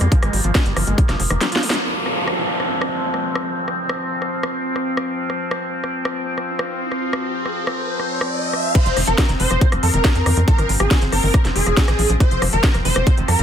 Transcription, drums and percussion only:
0.01 cross-stick soft
0.01 closed hi-hat medium
0.12 kick loud
0.12 closed hi-hat medium
0.23 cross-stick medium
0.23 closed hi-hat medium
0.33 open hi-hat loud
0.44 closed hi-hat medium
0.55 kick loud
0.55 cross-stick soft
0.55 snare loud
0.55 closed hi-hat medium
0.66 closed hi-hat medium
0.77 cross-stick medium
0.77 open hi-hat loud
0.87 closed hi-hat medium
0.98 kick loud
0.98 closed hi-hat medium
1.09 cross-stick soft
1.09 snare soft
1.09 closed hi-hat medium
1.20 open hi-hat loud
1.30 cross-stick medium
1.30 closed hi-hat medium
1.41 snare medium
1.41 closed hi-hat medium
1.52 snare medium
1.52 closed hi-hat medium
1.63 open hi-hat loud
1.70 snare loud
1.70 closed hi-hat medium
2.06 cross-stick soft
2.28 cross-stick medium
2.60 cross-stick soft
2.82 cross-stick medium
3.14 cross-stick soft
3.35 cross-stick medium
3.68 cross-stick soft
3.89 cross-stick medium
4.22 cross-stick soft
4.43 cross-stick medium
4.76 cross-stick soft
4.97 cross-stick medium
5.30 cross-stick soft
5.51 cross-stick medium
5.84 cross-stick soft
6.05 cross-stick medium
6.38 cross-stick soft
6.59 cross-stick medium
6.92 cross-stick soft
7.13 cross-stick medium
7.46 cross-stick soft
7.67 cross-stick medium
8.00 cross-stick soft
8.21 cross-stick medium
8.53 cross-stick soft
8.75 kick loud
8.75 closed hi-hat medium
8.75 crash loud
8.86 closed hi-hat medium
8.97 cross-stick soft
8.97 open hi-hat loud
9.07 closed hi-hat medium
9.18 kick loud
9.18 cross-stick medium
9.18 snare loud
9.18 closed hi-hat medium
9.29 closed hi-hat medium
9.40 open hi-hat loud
9.51 cross-stick soft
9.51 closed hi-hat medium
9.61 kick loud
9.61 closed hi-hat medium
9.72 cross-stick medium
9.72 closed hi-hat medium
9.83 open hi-hat loud
9.94 closed hi-hat medium
10.05 kick loud
10.05 cross-stick soft
10.05 snare loud
10.05 closed hi-hat medium
10.15 closed hi-hat medium
10.26 cross-stick medium
10.26 open hi-hat loud
10.37 closed hi-hat medium
10.48 kick loud
10.48 closed hi-hat medium
10.58 cross-stick soft
10.58 closed hi-hat medium
10.69 open hi-hat loud
10.80 cross-stick medium
10.80 closed hi-hat medium
10.91 kick loud
10.91 snare loud
10.91 closed hi-hat medium
11.02 closed hi-hat medium
11.12 cross-stick soft
11.12 open hi-hat loud
11.23 open hi-hat medium
11.34 kick loud
11.34 cross-stick medium
11.34 closed hi-hat medium
11.45 snare soft
11.45 closed hi-hat medium
11.56 open hi-hat loud
11.66 cross-stick soft
11.66 closed hi-hat medium
11.77 kick loud
11.77 snare loud
11.77 closed hi-hat medium
11.88 cross-stick medium
11.88 closed hi-hat medium
11.99 open hi-hat loud
12.10 closed hi-hat medium
12.20 kick loud
12.20 cross-stick soft
12.20 closed hi-hat medium
12.31 closed hi-hat medium
12.42 cross-stick medium
12.42 open hi-hat loud
12.53 closed hi-hat medium
12.64 kick loud
12.64 snare loud
12.64 closed hi-hat medium
12.74 cross-stick soft
12.74 closed hi-hat soft
12.85 open hi-hat loud
12.96 cross-stick medium
12.96 closed hi-hat medium
13.07 kick loud
13.07 closed hi-hat medium
13.18 closed hi-hat medium
13.28 cross-stick soft
13.28 open hi-hat loud
13.39 closed hi-hat medium

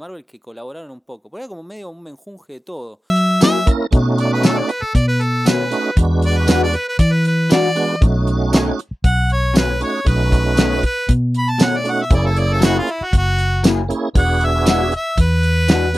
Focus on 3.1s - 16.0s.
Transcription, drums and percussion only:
3.16 closed hi-hat medium
3.41 snare loud
3.41 closed hi-hat medium
3.41 tambourine loud
3.67 kick loud
3.67 closed hi-hat medium
3.92 kick loud
3.92 closed hi-hat medium
4.18 closed hi-hat medium
4.43 snare loud
4.43 closed hi-hat medium
4.43 tambourine loud
4.69 closed hi-hat medium
4.95 kick medium
4.95 closed hi-hat medium
5.21 closed hi-hat medium
5.46 snare loud
5.46 closed hi-hat medium
5.46 tambourine loud
5.71 closed hi-hat medium
5.97 kick loud
5.97 closed hi-hat medium
6.22 closed hi-hat medium
6.48 snare loud
6.48 closed hi-hat medium
6.48 tambourine loud
6.73 closed hi-hat medium
6.99 kick medium
6.99 closed hi-hat medium
7.25 closed hi-hat medium
7.50 snare loud
7.50 closed hi-hat medium
7.50 tambourine loud
7.76 closed hi-hat medium
8.02 kick loud
8.02 closed hi-hat medium
8.27 closed hi-hat medium
8.53 snare loud
8.53 closed hi-hat medium
8.53 tambourine loud
8.79 closed hi-hat medium
9.04 kick medium
9.04 closed hi-hat medium
9.30 closed hi-hat soft
9.55 snare loud
9.55 closed hi-hat medium
9.55 tambourine loud
9.81 closed hi-hat medium
10.06 kick loud
10.06 closed hi-hat medium
10.32 kick medium
10.32 closed hi-hat medium
10.57 snare loud
10.57 closed hi-hat medium
10.57 tambourine loud
10.83 kick medium
10.83 closed hi-hat medium
11.09 kick medium
11.09 closed hi-hat medium
11.34 closed hi-hat medium
11.59 snare loud
11.59 closed hi-hat medium
11.59 tambourine loud
11.85 closed hi-hat medium
12.10 kick loud
12.10 closed hi-hat medium
12.36 closed hi-hat medium
12.62 snare loud
12.62 closed hi-hat medium
12.62 tambourine loud
12.87 closed hi-hat medium
13.13 kick medium
13.13 closed hi-hat medium
13.38 closed hi-hat medium
13.64 snare loud
13.64 closed hi-hat medium
13.64 tambourine loud
13.90 closed hi-hat medium
14.15 kick loud
14.15 closed hi-hat medium
14.41 closed hi-hat medium
14.66 snare loud
14.66 closed hi-hat medium
14.66 tambourine loud
14.92 closed hi-hat medium
15.18 kick medium
15.18 closed hi-hat medium
15.43 closed hi-hat medium
15.68 snare loud
15.68 closed hi-hat medium
15.68 tambourine loud
15.94 closed hi-hat medium

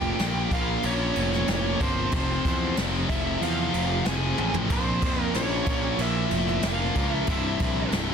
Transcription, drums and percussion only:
0.19 snare loud
0.19 crash medium
0.51 kick medium
0.51 crash medium
0.83 crash medium
1.16 crash medium
1.33 snare soft
1.48 snare loud
1.48 crash medium
1.80 kick medium
1.80 crash medium
2.12 kick loud
2.12 crash medium
2.45 kick loud
2.45 crash medium
2.77 snare loud
2.77 crash medium
3.09 kick medium
3.09 crash medium
3.42 crash medium
3.74 crash medium
4.05 snare loud
4.05 crash medium
4.38 high tom medium
4.54 floor tom medium
4.70 kick loud
4.70 splash medium
4.70 crash medium
5.02 kick loud
5.02 crash medium
5.34 snare loud
5.34 crash medium
5.66 kick medium
5.66 crash medium
5.99 crash medium
6.31 crash medium
6.48 snare soft
6.62 snare loud
6.62 crash medium
6.95 kick medium
6.95 crash medium
7.27 kick loud
7.27 crash medium
7.59 kick loud
7.59 crash medium
7.92 snare loud
7.92 crash medium

